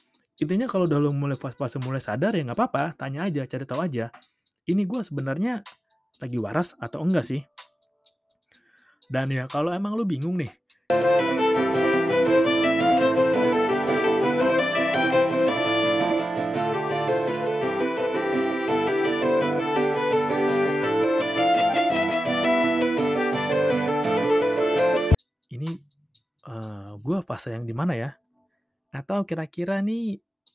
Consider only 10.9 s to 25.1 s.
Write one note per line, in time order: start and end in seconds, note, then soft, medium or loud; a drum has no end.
10.90 11.01 D3 medium
10.90 11.02 A3 medium
10.90 11.02 F4 medium
10.90 11.00 C5 medium
10.90 11.01 C5 medium
11.01 11.18 A2 medium
11.01 11.19 D3 medium
11.01 11.20 A3 medium
11.01 11.20 F4 medium
11.01 11.20 C5 medium
11.01 11.21 C5 medium
11.18 11.28 G2 medium
11.18 11.29 E3 medium
11.18 11.28 C4 medium
11.18 11.27 E4 medium
11.18 11.38 B4 loud
11.18 11.39 B4 medium
11.28 11.37 E3 soft
11.28 11.38 C4 medium
11.28 11.38 E4 soft
11.37 11.53 G2 soft
11.37 11.55 E3 medium
11.37 11.55 C4 medium
11.37 11.56 E4 medium
11.37 11.74 A4 medium
11.37 11.55 A4 medium
11.55 11.72 G2 medium
11.55 11.73 E3 medium
11.55 11.73 C4 medium
11.55 11.74 E4 medium
11.55 11.72 G4 medium
11.73 11.83 G2 medium
11.73 11.83 E3 medium
11.73 11.83 C4 medium
11.73 11.81 E4 medium
11.73 12.10 G4 medium
11.73 12.07 G4 medium
11.83 11.91 E3 soft
11.83 11.92 C4 medium
11.83 11.92 E4 medium
11.91 12.07 G2 medium
11.91 12.08 E3 medium
11.91 12.09 C4 medium
11.91 12.10 E4 medium
12.09 12.25 G2 medium
12.09 12.25 E3 medium
12.09 12.26 C4 medium
12.09 12.27 E4 medium
12.09 12.25 B4 medium
12.09 12.27 B4 medium
12.26 12.35 A2 medium
12.26 12.36 E3 medium
12.26 12.36 C4 medium
12.26 12.34 E4 medium
12.26 12.46 C5 medium
12.26 12.44 C5 loud
12.35 12.44 E3 soft
12.35 12.45 C4 medium
12.35 12.45 E4 medium
12.44 12.60 A2 medium
12.44 12.62 E3 soft
12.44 12.63 C4 medium
12.44 12.63 E4 medium
12.44 12.63 D5 medium
12.44 12.65 D5 medium
12.62 12.78 A2 medium
12.62 12.79 E3 medium
12.62 12.79 C4 medium
12.62 12.80 E4 medium
12.62 12.80 E5 medium
12.62 12.82 E5 medium
12.79 12.89 A2 medium
12.79 12.89 E3 medium
12.79 12.89 C4 medium
12.79 12.88 E4 medium
12.79 12.99 F5 medium
12.79 12.98 F5 loud
12.90 12.99 E3 soft
12.90 12.99 C4 soft
12.90 12.99 E4 medium
12.99 13.15 A2 medium
12.99 13.15 E3 medium
12.99 13.16 C4 medium
12.99 13.17 E4 medium
12.99 13.15 C5 medium
13.16 13.33 A2 medium
13.16 13.34 E3 medium
13.16 13.34 C4 medium
13.16 13.34 E4 medium
13.16 13.35 C5 medium
13.16 13.32 C5 medium
13.33 13.43 G2 medium
13.33 13.43 D3 medium
13.33 13.43 B3 medium
13.33 13.41 E4 medium
13.33 13.53 B4 medium
13.33 13.54 B4 medium
13.43 13.52 D3 soft
13.43 13.53 B3 medium
13.43 13.52 E4 medium
13.52 13.68 G2 soft
13.52 13.69 D3 soft
13.52 13.70 B3 soft
13.52 13.70 E4 medium
13.52 13.70 A4 medium
13.69 13.86 G2 medium
13.69 13.86 D3 medium
13.69 13.87 B3 medium
13.69 13.88 E4 medium
13.69 13.86 G4 medium
13.69 13.84 G4 medium
13.86 13.96 G2 medium
13.86 13.96 D3 medium
13.86 13.95 B3 medium
13.86 13.94 E4 medium
13.86 14.23 G4 medium
13.86 14.06 G4 loud
13.95 14.04 D3 soft
13.95 14.05 B3 soft
13.95 14.05 E4 medium
14.04 14.21 G2 medium
14.04 14.22 D3 medium
14.04 14.23 B3 medium
14.04 14.23 E4 medium
14.04 14.22 A4 medium
14.22 14.38 G2 medium
14.22 14.40 D3 medium
14.22 14.40 B3 medium
14.22 14.40 E4 medium
14.22 14.42 B4 medium
14.22 14.41 B4 medium
14.39 14.49 G2 medium
14.39 14.50 E3 medium
14.39 14.49 C4 medium
14.39 14.48 E4 medium
14.39 14.59 C5 medium
14.39 14.60 C5 loud
14.49 14.58 E3 soft
14.49 14.58 C4 soft
14.49 14.59 E4 medium
14.58 14.74 G2 soft
14.58 14.75 E3 soft
14.58 14.76 C4 soft
14.58 14.77 E4 soft
14.58 14.94 D5 loud
14.58 14.77 D5 loud
14.75 14.93 G2 medium
14.75 14.93 E3 medium
14.75 14.93 C4 medium
14.75 14.94 E4 medium
14.75 14.95 E5 loud
14.93 15.03 G2 medium
14.93 15.03 E3 medium
14.93 15.03 C4 medium
14.93 15.02 E4 medium
14.93 15.30 G5 medium
14.93 15.11 G5 loud
15.03 15.12 E3 soft
15.03 15.13 C4 medium
15.03 15.12 E4 medium
15.12 15.28 G2 medium
15.12 15.29 E3 medium
15.12 15.30 C4 medium
15.12 15.31 E4 medium
15.12 15.28 C5 medium
15.29 15.46 G2 soft
15.29 15.47 E3 medium
15.29 15.47 C4 medium
15.29 15.47 E4 medium
15.29 15.34 C5 medium
15.29 15.49 C5 medium
15.40 15.47 C5 medium
15.46 15.56 A2 medium
15.46 15.56 F3 medium
15.46 15.55 D4 medium
15.46 15.54 E4 medium
15.46 16.15 D5 medium
15.46 16.20 D5 loud
15.55 15.65 F3 soft
15.55 15.65 D4 soft
15.55 15.65 E4 medium
15.65 15.81 A2 medium
15.65 15.82 F3 soft
15.65 15.83 D4 medium
15.65 15.83 E4 medium
15.82 15.99 A2 medium
15.82 15.99 F3 medium
15.82 16.00 D4 medium
15.82 16.00 E4 medium
16.00 16.10 A2 medium
16.00 16.10 F3 medium
16.00 16.09 D4 medium
16.00 16.08 E4 medium
16.09 16.18 F3 soft
16.09 16.19 D4 medium
16.09 16.19 E4 medium
16.18 16.35 A2 medium
16.18 16.36 F3 medium
16.18 16.37 D4 medium
16.18 16.37 E4 medium
16.36 16.52 A2 medium
16.36 16.54 F3 medium
16.36 16.55 D4 medium
16.36 16.55 E4 medium
16.53 16.73 A2 medium
16.53 16.73 D3 medium
16.53 16.72 A3 medium
16.53 16.71 F4 medium
16.53 16.73 A4 medium
16.53 16.75 A4 medium
16.72 16.89 D3 soft
16.72 16.89 A3 soft
16.72 16.90 F4 soft
16.72 16.91 G4 medium
16.72 16.92 G4 medium
16.89 17.07 A2 soft
16.89 17.08 D3 medium
16.89 17.07 A3 medium
16.89 17.06 F4 medium
16.89 17.10 D5 medium
16.89 17.08 D5 medium
17.07 17.25 A2 medium
17.07 17.26 D3 medium
17.07 17.27 A3 medium
17.07 17.26 F4 medium
17.07 17.29 C5 medium
17.07 17.28 C5 medium
17.26 17.44 A2 soft
17.26 17.44 D3 medium
17.26 17.44 A3 medium
17.26 17.43 F4 medium
17.26 17.59 B4 medium
17.26 17.44 B4 medium
17.44 17.61 D3 soft
17.44 17.62 A3 soft
17.44 17.61 F4 soft
17.44 17.63 A4 medium
17.61 17.80 G2 medium
17.61 17.80 E3 medium
17.61 17.79 C4 medium
17.61 17.78 E4 medium
17.61 17.81 G4 medium
17.79 17.96 E3 soft
17.79 17.97 C4 soft
17.79 17.97 E4 soft
17.79 17.99 B4 medium
17.79 18.16 B4 medium
17.96 18.14 G2 soft
17.96 18.14 E3 soft
17.96 18.13 C4 medium
17.96 18.12 E4 medium
17.96 18.17 A4 medium
18.14 18.31 G2 medium
18.14 18.32 E3 medium
18.14 18.33 C4 medium
18.14 18.33 E4 medium
18.14 18.65 G4 medium
18.14 18.70 G4 medium
18.32 18.51 G2 medium
18.32 18.51 E3 medium
18.32 18.50 C4 medium
18.32 18.49 E4 medium
18.50 18.68 E3 soft
18.50 18.68 C4 soft
18.50 18.68 E4 soft
18.68 18.87 G2 medium
18.68 18.87 D3 medium
18.68 18.87 B3 medium
18.68 18.86 E4 medium
18.68 18.89 A4 medium
18.68 18.88 A4 medium
18.87 19.03 D3 soft
18.87 19.04 B3 soft
18.87 19.05 E4 soft
18.87 19.06 G4 medium
18.87 19.05 G4 medium
19.04 19.22 G2 medium
19.04 19.21 D3 medium
19.04 19.21 B3 medium
19.04 19.20 E4 medium
19.04 19.24 D5 medium
19.04 19.23 D5 medium
19.21 19.38 G2 medium
19.21 19.39 D3 medium
19.21 19.40 B3 medium
19.21 19.40 E4 medium
19.21 19.41 C5 medium
19.40 19.58 G2 soft
19.40 19.58 D3 medium
19.40 19.57 B3 medium
19.40 19.56 E4 medium
19.40 19.59 B4 medium
19.40 19.49 B4 medium
19.57 19.74 D3 soft
19.57 19.75 B3 soft
19.57 19.75 E4 soft
19.57 19.78 A4 medium
19.57 19.77 A4 medium
19.75 19.94 G2 medium
19.75 19.95 D3 medium
19.75 19.94 B3 medium
19.75 19.93 D4 medium
19.75 19.94 G4 medium
19.75 19.95 G4 medium
19.94 20.10 D3 soft
19.94 20.11 B3 soft
19.94 20.12 D4 soft
19.94 20.13 B4 medium
19.94 20.14 B4 medium
20.10 20.29 G2 soft
20.10 20.29 D3 medium
20.10 20.29 B3 medium
20.10 20.28 D4 medium
20.10 20.30 A4 medium
20.29 20.47 G2 medium
20.29 20.48 D3 soft
20.29 20.49 B3 medium
20.29 20.48 D4 medium
20.29 20.65 G4 medium
20.29 20.85 G4 medium
20.48 20.66 G2 medium
20.48 20.66 D3 medium
20.48 20.65 B3 medium
20.48 20.64 D4 medium
20.65 20.82 D3 soft
20.65 20.83 B3 soft
20.65 20.82 D4 medium
20.65 20.76 G4 medium
20.77 20.84 B4 soft
20.82 21.02 A2 medium
20.82 21.02 F3 medium
20.82 21.01 D4 medium
20.82 21.00 E4 medium
20.82 21.05 A4 medium
20.82 21.21 A4 medium
21.01 21.18 F3 soft
21.01 21.19 D4 soft
21.01 21.19 E4 soft
21.01 21.22 C5 medium
21.18 21.36 A2 medium
21.18 21.36 F3 medium
21.18 21.35 D4 medium
21.18 21.35 E4 medium
21.18 21.39 D5 medium
21.18 21.38 D5 medium
21.36 21.54 A2 soft
21.36 21.55 F3 medium
21.36 21.56 D4 medium
21.36 21.55 E4 medium
21.36 21.54 F5 medium
21.36 21.55 F5 loud
21.55 21.73 A2 medium
21.55 21.73 F3 medium
21.55 21.72 D4 medium
21.55 21.71 E4 medium
21.55 21.69 F5 medium
21.55 21.72 F5 loud
21.68 21.90 E4 soft
21.68 21.73 G5 medium
21.73 21.90 F3 soft
21.73 21.90 D4 soft
21.73 21.91 F5 medium
21.73 21.89 F5 medium
21.90 22.09 G2 medium
21.90 22.09 E3 medium
21.90 22.08 B3 medium
21.90 22.07 E4 medium
21.90 22.07 E5 medium
21.90 22.08 E5 loud
22.08 22.25 E3 soft
22.08 22.26 B3 soft
22.08 22.26 E4 soft
22.08 22.25 E5 medium
22.08 22.26 E5 medium
22.25 22.43 G2 medium
22.25 22.43 E3 medium
22.25 22.42 B3 medium
22.25 22.42 E4 medium
22.25 22.44 D5 medium
22.25 22.46 D5 medium
22.43 22.60 G2 medium
22.43 22.62 E3 medium
22.43 22.63 B3 medium
22.43 22.62 E4 medium
22.43 22.77 E5 medium
22.43 22.83 E5 loud
22.62 22.80 G2 medium
22.62 22.80 E3 medium
22.62 22.79 B3 medium
22.62 22.78 E4 medium
22.79 22.97 E3 soft
22.79 22.96 B3 soft
22.79 22.97 E4 soft
22.79 22.98 B4 medium
22.79 22.99 B4 medium
22.97 23.16 G2 medium
22.97 23.16 D3 medium
22.97 23.15 B3 medium
22.97 23.13 D4 medium
22.97 23.16 A4 medium
23.15 23.32 D3 soft
23.15 23.33 B3 soft
23.15 23.33 D4 soft
23.15 23.34 G4 medium
23.15 23.33 G4 medium
23.32 23.49 G2 medium
23.32 23.49 D3 medium
23.32 23.49 B3 medium
23.32 23.48 D4 medium
23.32 23.51 D5 medium
23.32 23.53 D5 medium
23.49 23.68 G2 medium
23.49 23.69 D3 medium
23.49 23.69 B3 medium
23.49 23.69 D4 medium
23.49 23.63 C5 medium
23.49 23.72 C5 medium
23.64 23.69 C5 medium
23.69 23.87 G2 medium
23.69 23.87 D3 medium
23.69 23.86 B3 medium
23.69 23.84 D4 medium
23.69 23.87 B4 medium
23.69 23.90 B4 medium
23.86 24.04 D3 soft
23.86 24.04 B3 medium
23.86 24.04 D4 medium
23.86 24.02 A4 medium
23.86 24.05 A4 medium
24.03 24.23 A2 medium
24.03 24.23 F3 medium
24.03 24.23 A3 medium
24.03 24.21 D4 medium
24.03 24.16 A4 medium
24.03 24.19 A4 medium
24.17 24.31 B4 medium
24.22 24.39 F3 soft
24.22 24.40 A3 soft
24.22 24.40 D4 soft
24.29 24.41 A4 medium
24.29 24.43 A4 medium
24.40 24.57 A2 soft
24.40 24.57 F3 medium
24.40 24.56 A3 medium
24.40 24.55 D4 medium
24.40 24.59 B4 medium
24.40 24.58 B4 medium
24.57 24.73 A2 medium
24.57 24.74 F3 medium
24.57 24.75 A3 medium
24.57 24.76 D4 medium
24.57 24.77 A4 medium
24.57 24.80 A4 medium
24.75 24.93 A2 medium
24.75 24.93 F3 medium
24.75 24.93 A3 medium
24.75 24.91 D4 medium
24.75 24.94 C5 medium
24.75 24.98 C5 medium
24.93 25.11 F3 soft
24.93 25.11 A3 soft
24.93 25.11 D4 soft
24.93 25.10 D5 medium
24.93 25.11 D5 medium
25.11 25.15 A2 medium
25.11 25.15 A4 medium
25.11 bodhran medium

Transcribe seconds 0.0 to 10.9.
intinya kalau udah lu mulai fase-fase mulai sadar ya nggak apa-apa tanya aja cari tahu aja ini gue sebenarnya lagi waras atau enggak sih? Dan ya kalau emang lu bingung nih,